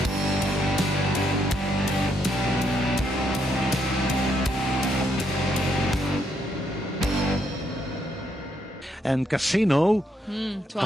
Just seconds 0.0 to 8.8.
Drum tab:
CC |x-------|--------|---x----|
RD |-xxxxxxx|xxxxxxxx|--------|
SD |--o---o-|--o---o-|o-------|
BD |o---o---|o---o---|o--o----|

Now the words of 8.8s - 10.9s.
and Casino Mm, hasta